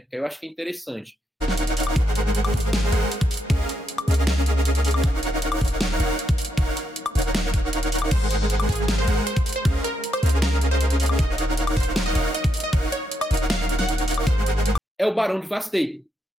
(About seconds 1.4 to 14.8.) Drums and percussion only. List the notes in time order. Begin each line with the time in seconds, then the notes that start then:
1.48 snare
1.57 closed hi-hat
1.67 closed hi-hat
1.77 closed hi-hat, open hi-hat
1.83 closed hi-hat, high woodblock
1.96 kick, closed hi-hat
2.15 closed hi-hat
2.35 closed hi-hat
2.44 closed hi-hat, high woodblock
2.54 kick, closed hi-hat
2.57 closed hi-hat
2.60 closed hi-hat
2.73 snare, closed hi-hat
2.92 closed hi-hat
3.12 closed hi-hat
3.21 kick, closed hi-hat
3.31 closed hi-hat, open hi-hat
3.37 closed hi-hat
3.50 kick, closed hi-hat
3.69 closed hi-hat
3.88 closed hi-hat
3.98 closed hi-hat, high woodblock
4.08 closed hi-hat
4.11 closed hi-hat
4.14 closed hi-hat
4.27 snare, closed hi-hat
4.46 closed hi-hat
4.65 closed hi-hat
4.75 closed hi-hat
4.85 closed hi-hat, open hi-hat
4.91 closed hi-hat, high woodblock
5.04 kick, closed hi-hat
5.23 closed hi-hat
5.42 closed hi-hat
5.52 closed hi-hat, high woodblock
5.61 kick, closed hi-hat
5.65 closed hi-hat
5.68 closed hi-hat
5.81 snare, closed hi-hat
6.00 closed hi-hat
6.19 closed hi-hat
6.29 kick, closed hi-hat
6.38 closed hi-hat, open hi-hat
6.45 closed hi-hat
6.57 kick, closed hi-hat
6.77 closed hi-hat
6.96 closed hi-hat
7.06 closed hi-hat, high woodblock
7.15 closed hi-hat
7.19 closed hi-hat
7.22 closed hi-hat
7.35 snare, closed hi-hat
7.54 kick, closed hi-hat
7.73 closed hi-hat
7.83 closed hi-hat
7.92 closed hi-hat, open hi-hat
7.98 closed hi-hat, high woodblock
8.11 kick, closed hi-hat, crash
8.31 closed hi-hat
8.50 closed hi-hat
8.60 closed hi-hat, high woodblock
8.69 kick, closed hi-hat
8.72 closed hi-hat
8.75 closed hi-hat
8.88 snare, closed hi-hat
9.08 closed hi-hat
9.27 closed hi-hat
9.36 kick, closed hi-hat
9.46 closed hi-hat, open hi-hat
9.53 closed hi-hat
9.65 kick, closed hi-hat
9.84 closed hi-hat
10.04 closed hi-hat
10.13 closed hi-hat, high woodblock
10.23 closed hi-hat
10.26 closed hi-hat
10.29 closed hi-hat
10.42 snare, closed hi-hat
10.61 closed hi-hat
10.81 closed hi-hat
10.90 closed hi-hat
11.00 closed hi-hat, open hi-hat
11.06 closed hi-hat, high woodblock
11.19 kick, closed hi-hat
11.38 closed hi-hat
11.57 closed hi-hat
11.67 closed hi-hat, high woodblock
11.77 kick, closed hi-hat
11.80 closed hi-hat
11.83 closed hi-hat
11.96 snare, closed hi-hat
12.15 closed hi-hat
12.34 closed hi-hat
12.44 kick, closed hi-hat
12.54 closed hi-hat, open hi-hat
12.60 closed hi-hat
12.73 kick, closed hi-hat
12.92 closed hi-hat
13.11 closed hi-hat
13.21 closed hi-hat, high woodblock
13.31 closed hi-hat
13.34 closed hi-hat
13.37 closed hi-hat
13.50 snare, closed hi-hat
13.69 closed hi-hat
13.79 snare
13.89 closed hi-hat
13.98 closed hi-hat
14.08 closed hi-hat, open hi-hat
14.14 closed hi-hat, high woodblock
14.27 kick, closed hi-hat
14.46 closed hi-hat
14.66 closed hi-hat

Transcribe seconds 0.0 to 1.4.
Que eu acho que é interessante.